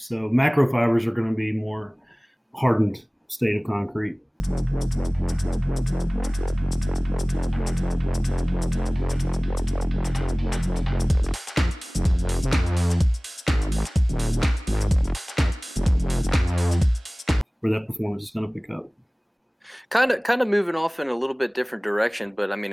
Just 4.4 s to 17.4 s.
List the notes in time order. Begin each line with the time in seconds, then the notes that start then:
Already playing: F1
4.43 ride, cabasa
4.57 cabasa
4.67 ride
4.81 cabasa
4.91 ride, cabasa
5.05 cabasa
5.15 open hi-hat
5.28 snare, cabasa
5.38 ride, cabasa
5.53 cabasa
5.62 ride
5.76 cabasa
5.86 ride, cabasa
6.00 cabasa
6.10 ride
6.23 snare, cabasa
6.34 ride, cabasa
6.48 cabasa
6.57 ride
6.72 cabasa
6.81 ride, cabasa
6.95 cabasa
7.05 ride
7.19 cabasa
7.29 ride, cabasa
7.43 cabasa
7.53 snare, ride
7.66 snare, cabasa
7.77 ride, cabasa
7.91 cabasa
8.00 ride
8.14 cabasa
8.24 ride, cabasa
8.38 cabasa
8.48 ride
8.62 cabasa
8.72 ride, cabasa
8.86 cabasa
8.96 open hi-hat
9.09 snare, cabasa
9.19 ride, cabasa
9.33 cabasa
9.43 ride
9.57 cabasa
9.67 ride, cabasa
9.81 cabasa
9.91 ride
10.04 snare, cabasa
10.15 snare, ride, cabasa
10.29 cabasa
10.39 open hi-hat
10.52 snare, ride, cabasa
10.63 cabasa
10.76 open hi-hat, cabasa
10.86 snare, ride
11.00 cabasa
11.10 F1, kick, closed hi-hat, ride, cabasa
11.23 closed hi-hat, cabasa
11.34 snare, open hi-hat, ride
11.47 snare, closed hi-hat, cabasa
11.57 F2, kick, snare, closed hi-hat, ride, cabasa
11.71 closed hi-hat, cabasa
11.81 open hi-hat, ride
11.95 F1, closed hi-hat, cabasa
12.05 kick, closed hi-hat, ride, cabasa
12.19 closed hi-hat, cabasa
12.29 open hi-hat, ride
12.43 F1, closed hi-hat, cabasa
12.53 F2, kick, snare, closed hi-hat, ride, cabasa
12.66 closed hi-hat, cabasa
12.77 open hi-hat
12.90 snare, closed hi-hat, cabasa
13.00 kick, closed hi-hat, ride, cabasa
13.14 closed hi-hat, cabasa
13.24 open hi-hat, ride
13.38 closed hi-hat, cabasa
13.48 G#1, kick, snare, closed hi-hat, ride, cabasa
13.62 closed hi-hat, cabasa
13.72 open hi-hat, ride
13.85 snare, closed hi-hat, cabasa
13.96 kick, closed hi-hat, ride, cabasa
14.09 D#1, closed hi-hat, cabasa
14.19 open hi-hat, ride
14.33 closed hi-hat, cabasa
14.43 kick, snare, closed hi-hat, ride, cabasa
14.57 closed hi-hat, cabasa
14.67 G#1, open hi-hat, ride
14.81 closed hi-hat, cabasa
14.91 F1, kick, closed hi-hat, ride, cabasa
15.04 closed hi-hat, cabasa
15.15 snare, open hi-hat, ride
15.28 snare, closed hi-hat, cabasa
15.38 F2, kick, snare, closed hi-hat, ride, cabasa
15.52 closed hi-hat, cabasa
15.62 open hi-hat, ride
15.76 F1, closed hi-hat, cabasa
15.86 kick, closed hi-hat, ride, cabasa
16.00 closed hi-hat, cabasa
16.10 open hi-hat, ride
16.23 F1, closed hi-hat, cabasa
16.33 F2, kick, snare, closed hi-hat, ride, cabasa
16.47 closed hi-hat, cabasa
16.58 open hi-hat
16.71 snare, closed hi-hat, cabasa
16.82 kick, closed hi-hat, ride, cabasa
16.95 closed hi-hat, cabasa
17.05 open hi-hat, ride
17.19 closed hi-hat, cabasa
17.29 G#1, kick, snare, closed hi-hat, ride, cabasa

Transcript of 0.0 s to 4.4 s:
So macro fibers are going to be more hardened state of concrete